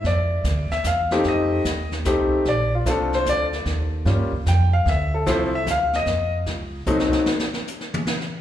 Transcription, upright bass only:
X:1
M:3/4
L:1/8
Q:"Swing" 1/4=150
K:F
V:1 name="Upright bass" clef=bass
F,,2 D,, z E,,2 | F,,2 _E,,2 C,, z | B,,,2 C,,2 D,,2 | _E,,2 (3G,, E,, _D,, F,,2 |
D,,2 C,,2 D,,2 | F,,2 ^C,,2 =C,, z | [K:Bbm] z6 |]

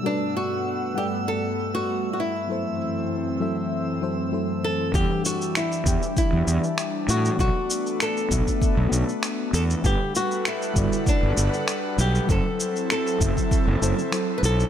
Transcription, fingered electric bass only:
X:1
M:4/4
L:1/16
Q:1/4=98
K:Em
V:1 name="Fingered electric bass" clef=bass
z16 | z16 | E,, z4 z E,, z2 E,, E,, z3 A,, z | B,,, z4 z B,,, z2 B,,, B,,, z3 E,, z |
G,,, z4 z G,,, z2 G,,, G,,, z3 B,,, z | F,,, z4 z F,,, z2 F,,, F,,, z3 B,,, z |]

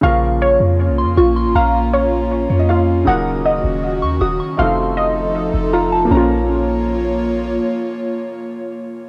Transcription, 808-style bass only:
X:1
M:4/4
L:1/16
Q:1/4=158
K:Bbm
V:1 name="808-style bass" clef=bass
B,,,6 F,,3 C,,3/2 F,,3/2 B,,,3 =A,,, | B,,,8- B,,,2 F,,6 | E,,,6 E,,,4 E,,2 E,,,2 z2 | F,,,8- F,,,2 F,,,6 |
B,,,16 | z16 |]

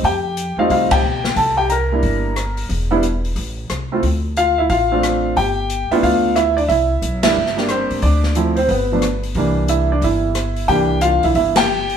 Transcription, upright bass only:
X:1
M:4/4
L:1/8
Q:"Swing" 1/4=180
K:Cmix
V:1 name="Upright bass" clef=bass
F,,3 E,, C,,2 =B,,,2 | C,,4 G,,,4 | E,,,4 A,,,2 C,,2 | D,,4 A,,,4 |
G,,,3 z D,,4 | C,,2 =B,,,2 G,,,3 A,, | D,,4 G,,,4 | C,,4 G,,,4 |
C,,3 =B,,, G,,,4 |]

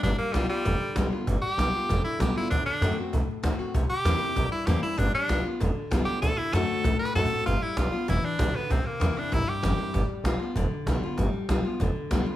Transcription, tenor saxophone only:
X:1
M:4/4
L:1/8
Q:1/4=194
K:Gmix
V:1 name="Tenor saxophone"
D _B, G, G,4 z | z G4 E G E | D D2 z4 z | z G4 E G E |
D D2 z4 G | A E A3 B A2 | F E F2 E D2 B, | C _B,2 D E G3- |
G z6 z | z8 |]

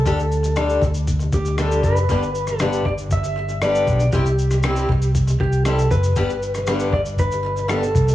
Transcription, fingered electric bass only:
X:1
M:4/4
L:1/8
Q:1/4=118
K:G
V:1 name="Fingered electric bass" clef=bass
D,,3 D,,2 D,,2 F,,, | G,,,3 G,,, G,,,3 B,,, | C,,3 C,,2 C,,2 F,,, | G,,,3 G,,, G,,,3 C,, |]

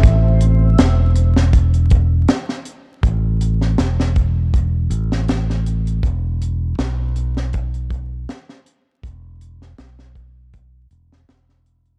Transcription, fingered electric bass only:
X:1
M:4/4
L:1/8
Q:"Swing 16ths" 1/4=80
K:Ephr
V:1 name="Fingered electric bass" clef=bass
A,,,2 E,,,4 z2 | A,,,2 E,,,3 A,,,3 | E,,,2 B,,,4 z2 | E,,,2 B,,,3 E,,, E,,,2 |]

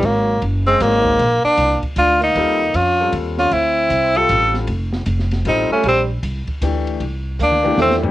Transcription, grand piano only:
X:1
M:3/4
L:1/8
Q:"Swing" 1/4=155
K:Bblyd
V:1 name="Grand piano"
z4 [B,_E_Ac]2 | z6 | [G,CFA] z2 [G,CFA]3 | z3 [G,CFA]3 |
z4 [G,CFA]2 | z4 [E,A,DG]2 | z3 [E,A,DG]2 [F,,E,A,DG] |]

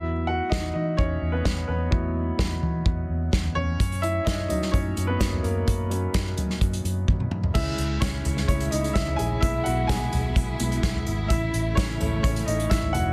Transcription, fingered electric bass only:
X:1
M:4/4
L:1/8
Q:1/4=128
K:E
V:1 name="Fingered electric bass" clef=bass
E,,2 E,, E, E,, E,, z E,, | E,,2 E,, E, E,, E,, z E,, | F,,2 F,, F, F,, F,, F,, F,, | F,,2 F,, F, F,, F,, F,, F,, |
C,, C,, C,, C,, C,, C,, C,, ^A,,, | B,,, B,,, z B,,, B,,, B,,, B,,, G,,, | A,,, A,,, A,,, A,,, A,,, A,,, A,,, ^E,,, |]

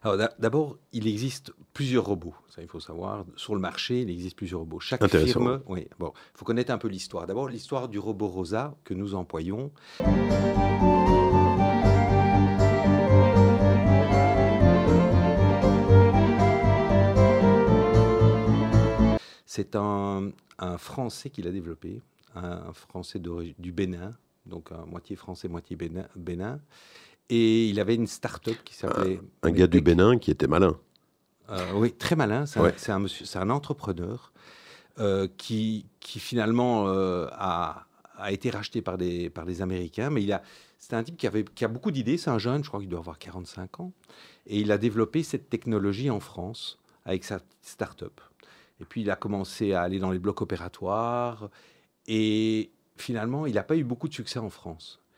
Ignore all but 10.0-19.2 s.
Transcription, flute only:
X:1
M:6/8
L:1/16
Q:3/8=79
K:Gdor
V:1 name="Flute"
e2 d2 g2 a2 b2 a2 | g2 e f g4 e2 d2 | [K:Dm] c2 B2 d2 e2 f2 e2 | d2 B c d4 c2 B2 |
g2 f2 e2 d2 c2 B2 | A6 z6 |]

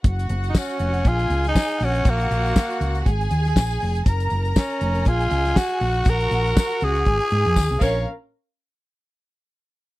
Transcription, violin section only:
X:1
M:4/4
L:1/8
Q:"Swing 16ths" 1/4=120
K:Gblyd
V:1 name="Violin section"
[Gg]4 [Aa]3 [Gg]- | [Gg]4 [Aa]4 | [Bb]4 [Aa]3 [Gg]- | [Gg]4 [Aa]3 [DBf] |
z8 |]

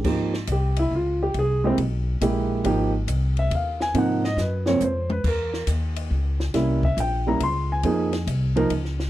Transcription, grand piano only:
X:1
M:3/4
L:1/8
Q:"Swing" 1/4=139
K:Ab
V:1 name="Grand piano"
z2 G _F =F G | A C z4 | z3 _f =f a | _g e _c d =c _c |
B2 z4 | z =e g b c' a- | a2 z4 |]
V:2 name="Grand piano"
[F,B,EG] z4 z | z [A,B,=EG] z2 [A,B,EG]2 | [F,B,EG] z4 z | [C,F,B,E] z2 [C,F,B,C] z2 |
z6 | [G,B,D=E] z2 [G,B,DE] z2 | [F,B,EA] z2 [F,B,EB] z2 |]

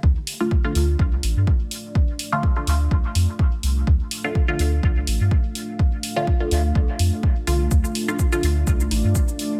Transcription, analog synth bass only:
X:1
M:4/4
L:1/16
Q:"Swing 16ths" 1/4=125
K:Dm
V:1 name="Analog synth bass" clef=bass
D,, z4 z D,,2 C,,2 A,,, G,, z4 | z6 D,,2 C,, z F,, z3 C,,2 | D,, z4 z D,,2 C,,2 A,,, G,, z4 | z6 D,,2 C,, z F,, z3 C,,2 |
D,, z4 z D,,2 C,,2 A,,, G,, z4 |]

